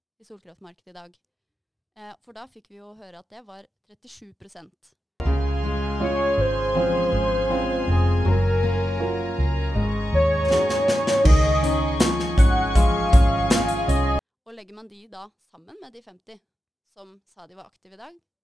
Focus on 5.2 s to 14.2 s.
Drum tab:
CC |----------------|----------------|x---------------|
HH |----------------|----------------|--x-x-x-x-x-xxx-|
SD |----------------|------------oooo|----oo------o---|
BD |----------------|----------------|o-----o-o-o-----|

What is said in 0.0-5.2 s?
i solkraftmarkedet i dag. Eh, for da fikk vi jo høre at det var 37%